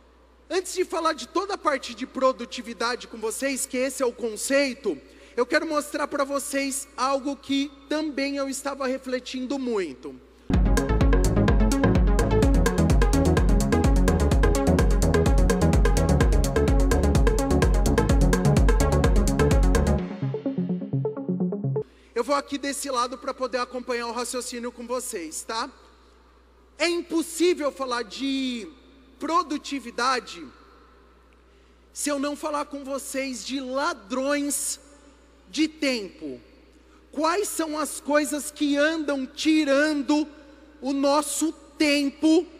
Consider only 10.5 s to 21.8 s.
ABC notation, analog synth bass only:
X:1
M:4/4
L:1/16
Q:1/4=127
K:F#m
V:1 name="Analog synth bass" clef=bass
z A,,, z A,,, z2 A,,, A,,, z A,, z A,,, z2 A,,, A,,, | z E,, z E,, z2 E,, E,, z E,,, z E,, z2 E,, D,, | z E,, z E,, z2 E,, E,, z E,,, z E,, z2 E,, D,, | z D,, z D,, z2 D,, D,, z D,,, z D,, z2 D,, A,,, |
z D,, z D,, z2 D,, D,, z D,,, z D,, z2 D,, D,, | z16 |]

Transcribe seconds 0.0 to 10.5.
Antes de falar de toda a parte de produtividade com vocês, que esse é o conceito, eu quero mostrar para vocês algo que também eu estava refletindo muito.